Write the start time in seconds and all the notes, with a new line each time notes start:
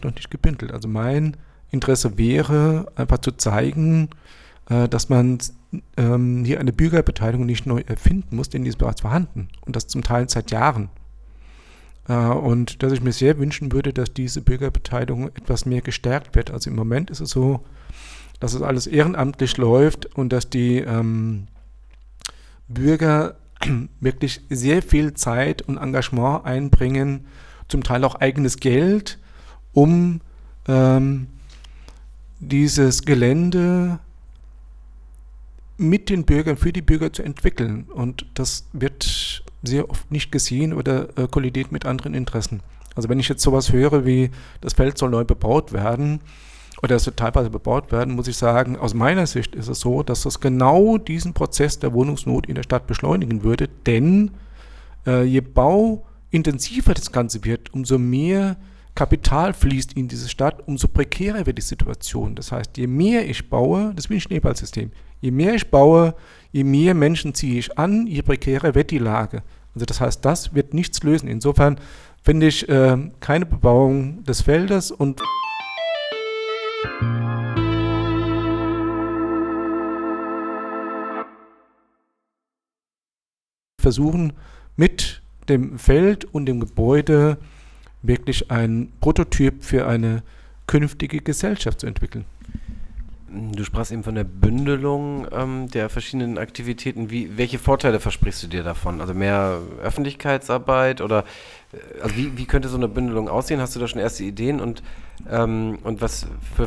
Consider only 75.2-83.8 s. Already playing: A4
75.25 C6
75.43 A5
75.60 G5
75.77 E5
75.95 D5
76.12 A4
76.48 E5
76.84 C4 D4 F4 G#4 F5, muted fingered electric bass stroke
77.01 A#2 G5
77.21 G#5
77.56 A1 A3 C4 E4 A4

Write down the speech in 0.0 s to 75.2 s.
noch nicht gebündelt. Also mein Interesse wäre einfach zu zeigen, äh, dass man ähm, hier eine Bürgerbeteiligung nicht neu erfinden muss, denn die ist bereits vorhanden und das zum Teil seit Jahren. Äh, und dass ich mir sehr wünschen würde, dass diese Bürgerbeteiligung etwas mehr gestärkt wird. Also im Moment ist es so, dass es alles ehrenamtlich läuft und dass die ähm, Bürger wirklich sehr viel Zeit und Engagement einbringen, zum Teil auch eigenes Geld, um ähm, dieses Gelände mit den Bürgern, für die Bürger zu entwickeln. Und das wird sehr oft nicht gesehen oder äh, kollidiert mit anderen Interessen. Also wenn ich jetzt sowas höre wie, das Feld soll neu bebaut werden oder es soll teilweise bebaut werden, muss ich sagen, aus meiner Sicht ist es so, dass das genau diesen Prozess der Wohnungsnot in der Stadt beschleunigen würde, denn äh, je bauintensiver das Ganze wird, umso mehr Kapital fließt in diese Stadt, umso prekärer wird die Situation. Das heißt, je mehr ich baue, das ist wie ein Schneeballsystem, je mehr ich baue, je mehr Menschen ziehe ich an, je prekärer wird die Lage. Also das heißt, das wird nichts lösen. Insofern finde ich äh, keine Bebauung des Feldes und